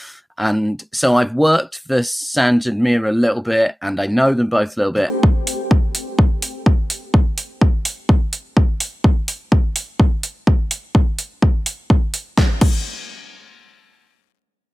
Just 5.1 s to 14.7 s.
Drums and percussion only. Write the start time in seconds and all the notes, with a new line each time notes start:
5.23 kick
5.47 open hi-hat
5.71 kick
5.95 open hi-hat
6.19 kick
6.42 open hi-hat
6.66 kick
6.90 open hi-hat
7.14 kick
7.38 open hi-hat
7.61 kick
7.85 open hi-hat
8.09 kick
8.33 open hi-hat
8.57 kick
8.80 open hi-hat
9.04 kick
9.28 open hi-hat
9.52 kick
9.76 open hi-hat
9.99 kick
10.23 open hi-hat
10.47 kick
10.71 open hi-hat
10.95 kick
11.18 open hi-hat
11.42 kick
11.66 open hi-hat
11.90 kick
12.14 open hi-hat
12.37 kick, snare
12.61 kick, crash